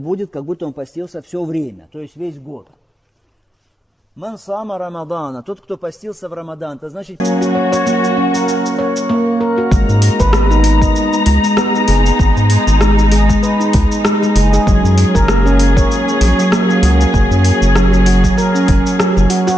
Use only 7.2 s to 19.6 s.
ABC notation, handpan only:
X:1
M:4/4
L:1/16
Q:"Swing 16ths" 1/4=97
K:F#
V:1 name="Handpan"
z F c c A, z C A3 c z A, z A F | G, z2 B B, D z d z2 G, G, B, z G2- | G2 z2 G, z G G, B D G, z G, G, G G | F, z2 A A, C z c z2 F, F, A, z F2- |
F2 z2 F, z F F, A C F, z F, F, F F |]